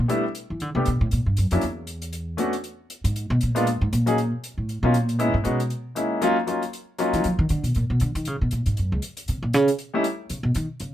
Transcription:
0.08 G3 A3 B3 D4 E4, closed hi-hat
0.35 closed hi-hat
0.50 E3
0.60 D3, closed hi-hat
0.75 C3 G3 A3 B3 D4 G4
0.85 B2, closed hi-hat
1.01 A2
1.11 A#2, closed hi-hat
1.26 G2
1.37 F#2, closed hi-hat
1.51 F2 F#3 A#3 C#4 D4 E4, closed hi-hat
1.61 E2, closed hi-hat
1.87 closed hi-hat
2.02 closed hi-hat
2.13 closed hi-hat
2.37 A3 B3 C#4 D4 F#4, closed hi-hat
2.53 closed hi-hat
2.64 closed hi-hat
2.90 closed hi-hat
3.04 G#2, closed hi-hat
3.16 closed hi-hat
3.30 B2
3.41 A#2, closed hi-hat
3.55 G#3 A#3 B3 D4 F4, closed hi-hat
3.67 closed hi-hat
3.81 G#2
3.93 A#2, closed hi-hat
4.06 F#3 A#3 C#4 D#4 G#4, closed hi-hat
4.18 closed hi-hat
4.44 closed hi-hat
4.58 A2
4.69 closed hi-hat
4.83 B2 F#3 A#3 C#4 D#4 F4
4.94 A#2, closed hi-hat
5.09 closed hi-hat
5.19 G#3 B3 C#4 D#4 E4, closed hi-hat
5.34 G#2
5.44 B2 G#3 B3 C#4 D#4 F#4, closed hi-hat
5.60 closed hi-hat
5.70 closed hi-hat
5.95 G#3 A#3 C#4 D#4 E4, closed hi-hat
6.21 F#3 A#3 C#4 D#4 F4, closed hi-hat
6.47 F#3 A#3 C#4 D#4 F4, closed hi-hat
6.63 closed hi-hat
6.73 closed hi-hat
6.99 F#3 A#3 C#4 D#4 F4, closed hi-hat
7.13 E3, closed hi-hat
7.24 F3, closed hi-hat
7.39 D#3
7.49 D3, closed hi-hat
7.63 B2, closed hi-hat
7.75 A#2, closed hi-hat
7.90 B2
8.00 D3, closed hi-hat
8.15 D#3, closed hi-hat
8.25 C#3, closed hi-hat
8.41 B2
8.51 A#2, closed hi-hat
8.66 G#2, closed hi-hat
8.77 F#2, closed hi-hat
8.92 C#2
9.02 closed hi-hat
9.17 closed hi-hat
9.28 C3, closed hi-hat
9.43 A#2
9.54 C#3, closed hi-hat
9.68 closed hi-hat
9.79 closed hi-hat
9.94 G3 A3 C#4 D#4 E4
10.04 closed hi-hat
10.30 C#3, closed hi-hat
10.43 B2
10.55 D#3, closed hi-hat
10.80 C#3, closed hi-hat

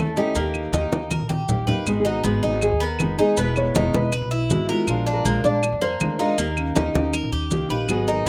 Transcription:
Already playing: E2 E3 A3 A4
0.00 A3 C#4 E4
0.16 A3 C#4 D#4 E4 G4, high conga, maracas
0.35 D#2 D#3 A#3 D#4 G4, high conga, maracas
0.54 high conga, claves, maracas
0.72 D#2 D#3 A#3 D#4 G4, high conga, maracas
0.91 D#2 A#3 D#4 G4, high conga, maracas
1.11 A#4, muted steel-string acoustic guitar stroke, high conga, claves, maracas
1.19 A#1
1.29 G4, high conga, maracas
1.48 A#1 D#3 A#3 D#4 G4, low conga, maracas
1.67 A#3 D#4 G4 B4, low conga, maracas
1.86 G#1 D#3 G#3 B3 D#4 G#4, high conga, claves, maracas
2.00 G#4
2.05 D#4 F#4, high conga, maracas
2.23 G#1 D#3 G#3 B3 D#4 G#4, high conga, maracas
2.42 G#1 B3 D#4 G#4, high conga, maracas
2.61 G#4, muted steel-string acoustic guitar stroke, high conga, claves, maracas
2.71 D#2
2.80 B3 A#4, high conga, maracas
2.99 F#1 G#3 B3 D#4 G#4, high conga, claves, maracas
3.18 G#3 B3 D#4 G#4, high conga, maracas
3.37 E1 B2 G#3 B3 E4 B4, high conga, maracas
3.56 C#5, high conga, claves, maracas
3.74 E1 B2 D#3 G#3 B3 D#4 E4, high conga, maracas
3.93 E1 G#3 B3 E4 B4, high conga, maracas
4.12 B4, muted steel-string acoustic guitar stroke, high conga, claves, maracas
4.22 B1
4.31 E4, high conga, maracas
4.49 G#1 D#3 G#3 B3 E4 F#4, high conga, maracas
4.69 D#3 G#3 B3 E4 F4 A#4, maracas
4.87 A#1 F3 G#3 D4 F4, high conga, claves, maracas
5.07 D4, high conga, maracas
5.13 A#4
5.25 A#1 F3 G#3 A#3 D4 F4, high conga, maracas
5.44 A#1 G#3 D4 F4 D5, high conga, maracas
5.62 muted steel-string acoustic guitar stroke, high conga, claves, maracas
5.72 F2
5.81 A#3 C5, high conga, maracas
6.00 D2 F3 G#3 D4 F4, high conga, claves, maracas
6.19 G#3 D4 D#4 F4 A#4, high conga, maracas
6.38 D#2 D#3 A#3 D#4 G4, high conga, maracas
6.57 C#4, high conga, claves, maracas
6.75 D#2 D#3 A#3 D#4 G4, high conga, maracas
6.94 D#2 A#3 C#4 D#4 G4, high conga, maracas
7.13 D#4 A#4, muted steel-string acoustic guitar stroke, high conga, claves, maracas
7.23 A#1
7.32 D#2 G4, high conga, maracas
7.50 C#2 D#3 A#3 D#4 G4, high conga, maracas
7.69 A#1 A#3 D#4 G4 B4, maracas
7.88 G#1 D#3 F#3 B3 D#4 F#4 G#4, high conga, claves, maracas
8.08 D#4 A#4, high conga, maracas
8.25 G#1 D#3

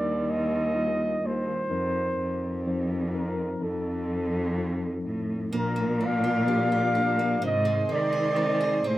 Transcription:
Already playing: D#2 D#3 G3 D4 D#4 A#4 D5
0.30 D#5
0.75 G3 A#3 D#4 F4
1.23 D#2 C5
1.70 F1 F2 F3 C4 D#4 A#4
2.19 F2
2.67 F3 C4 D#4 C5
3.14 F3 C4 D#4 A#4
3.61 F1 F2 F3 C4 D#4 A4
4.58 F3 C4 D#4 A4
5.05 A2
5.52 A#1 A#2 F3 A#3 D4 A#4 D5 F5 D6
5.56 A#4
5.76 A#3
6.01 D4
6.05 F5
6.24 F4
6.48 F3 A#3 D4 G4
6.72 F4
6.95 D4
7.19 A#3
7.41 G#2 C3 D#3 G#3 C4 D#4 G#4 C5 C6
7.46 D#5
7.65 G#3
7.89 D#3 C4 D5
8.13 G#4
8.36 G#3 C4 D#4 C5
8.61 G#4
8.84 A2 C4 C5

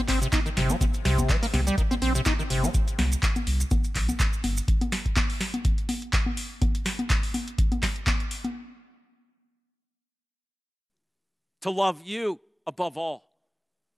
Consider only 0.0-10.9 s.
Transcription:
0.08 G1 C4, kick, clap, open hi-hat
0.22 C3, closed hi-hat, maracas
0.32 D#4, kick, clap, closed hi-hat, high conga, maracas
0.46 D#3, closed hi-hat, maracas
0.57 G1 C3, snare, open hi-hat
0.69 G3, high conga, maracas
0.81 C3, kick, closed hi-hat, high conga, maracas
0.94 closed hi-hat, maracas
1.05 C2 C3, snare, open hi-hat
1.18 kick, closed hi-hat, high conga, maracas
1.29 F3, kick, clap, closed hi-hat, maracas
1.43 A#3, open hi-hat, maracas
1.53 C2 C3, snare, open hi-hat, high conga
1.67 G3, closed hi-hat, maracas
1.78 D#3, kick, closed hi-hat, maracas
1.91 C4, closed hi-hat, high conga, maracas
2.02 A#1 C4, open hi-hat
2.15 C3, closed hi-hat, maracas
2.25 D#4, kick, clap, closed hi-hat, high conga, maracas
2.39 D#3, maracas
2.50 G1 C3, open hi-hat
2.63 G3, high conga, maracas
2.74 kick, closed hi-hat, maracas
2.88 closed hi-hat, maracas
2.99 C2, snare, open hi-hat, high conga
3.12 closed hi-hat, maracas
3.23 kick, clap, closed hi-hat, maracas
3.36 closed hi-hat, high conga, maracas
3.47 C2, open hi-hat
3.60 closed hi-hat, maracas
3.71 kick, closed hi-hat, high conga, maracas
3.84 closed hi-hat, maracas
3.95 A#1, kick, clap, open hi-hat
4.09 closed hi-hat, high conga, maracas
4.20 kick, clap, closed hi-hat, maracas
4.33 maracas
4.44 G1, open hi-hat, high conga
4.57 maracas
4.68 kick, closed hi-hat
4.81 closed hi-hat, high conga
4.92 snare, open hi-hat
5.06 kick, closed hi-hat
5.16 kick, clap, closed hi-hat, high conga
5.30 open hi-hat
5.41 snare, open hi-hat
5.54 closed hi-hat, high conga
5.65 kick, closed hi-hat
5.78 closed hi-hat
5.89 open hi-hat, high conga
6.02 closed hi-hat
6.13 kick, clap, closed hi-hat
6.26 high conga
6.37 open hi-hat
6.62 kick, closed hi-hat, high conga
6.75 closed hi-hat
6.86 snare, open hi-hat
6.99 closed hi-hat, high conga
7.10 kick, clap, closed hi-hat
7.23 open hi-hat
7.34 open hi-hat, high conga
7.48 closed hi-hat
7.58 kick, closed hi-hat
7.72 closed hi-hat, high conga
7.83 kick, snare, clap, open hi-hat
7.96 closed hi-hat
8.07 kick, clap, closed hi-hat, high conga
8.20 closed hi-hat
8.31 open hi-hat
8.44 closed hi-hat, high conga

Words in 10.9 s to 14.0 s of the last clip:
To love you above all,